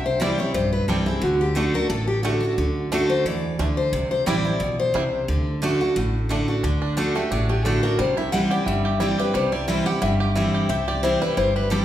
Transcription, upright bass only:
Already playing: C2
0.54 B1
0.88 C2
1.22 D2
1.90 A1
2.58 D2
3.25 E2
3.59 D2
3.93 C2
4.27 A1
4.60 B1
4.95 C2
5.28 D2
5.96 A1
6.63 D2
7.31 A1
7.99 C2
8.66 G1
9.34 C2
10.02 G1
10.69 C2
11.37 G1

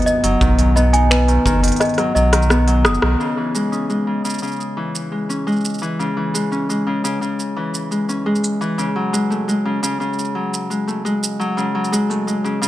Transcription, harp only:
Already playing: D#3 F#3 B3 D#4
0.24 F#3
0.41 D#3
0.58 F#3
0.76 B3
0.93 D#4
1.11 B3
1.28 D#3
1.45 D#3
1.63 D#3
1.98 F#3
2.15 F#3
2.33 D#3
2.50 B3
2.67 F#3
3.02 D#3
3.20 C#3
3.37 E3
3.55 G#3
3.72 C#4
3.90 G#3
4.07 C#3
4.24 C#3
4.42 C#3
4.77 E3
5.12 G#3
5.29 C#4
5.47 G#3
5.82 E3
5.99 C#3
6.17 E3
6.34 G#3
6.52 C#4
6.69 G#3
6.87 C#3
7.04 C#3
7.21 C#3
7.56 E3
7.91 G#3
8.09 C#4
8.26 G#3
8.61 E3
8.78 C#3
8.96 F#3
9.13 G#3
9.30 A3
9.48 G#3
9.65 C#3
9.83 C#3
10.00 C#3
10.35 F#3
10.70 G#3
10.87 A3
11.05 G#3
11.39 F#3
11.57 C#3
11.75 F#3
11.92 G#3
12.10 A3
12.27 G#3
12.44 C#3
12.62 C#3

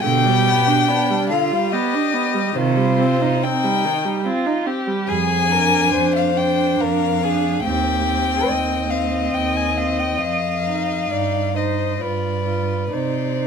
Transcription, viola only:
0.05 D3
0.26 G3
0.47 B3
0.67 D4
0.88 B3
1.10 G3
1.30 D3
1.52 G3
1.73 B3
1.94 D4
2.14 B3
2.35 G3
2.56 D#3
2.77 G3
2.98 C4
3.21 D#4
3.44 C4
3.64 G3
3.85 D#3
4.05 G3
4.25 C4
4.46 D#4
4.66 C4
4.87 G3
5.51 D4
6.37 D4
7.23 D4
7.64 C4
8.05 C4
8.91 C4
9.78 C4
10.66 D#4
11.10 D#4
11.55 D#4
12.00 F4
12.47 F4
12.92 D#4
13.39 D#4

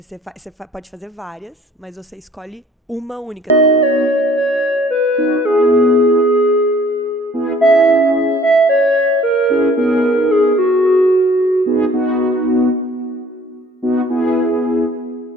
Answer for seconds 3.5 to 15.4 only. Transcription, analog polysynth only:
Already playing: B3 D#4 F#4
5.18 B3 D#4 F#4
5.45 B3 E4 G#4
7.34 B3 E4 G#4
7.61 C#4 E4 G#4
9.50 C#4 E4 G#4
9.77 B3 D#4 G#4
11.66 B3 D#4 G#4
11.93 B3 D#4 F#4
13.82 B3 D#4 F#4
14.09 B3 E4 G#4

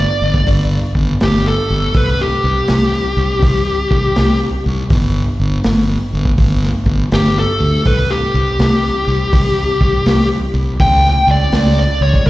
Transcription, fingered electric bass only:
0.22 G1
0.47 G1
0.95 G1
1.22 G1
1.70 G1
1.94 C2
2.44 C2
2.69 C2
3.17 C2
3.42 C2
3.91 C2
4.18 C2
4.66 C2
4.90 G1
5.40 G1
5.65 G1
6.13 G1
6.38 G1
6.86 G1
7.12 G1
7.60 D2
7.86 C2
8.34 C2
8.59 C2
9.07 C2
9.32 C2
9.80 C2
10.06 C2
10.54 C2
10.80 C#2
11.27 C#2
11.52 C#2
12.01 C#2
12.26 C#2

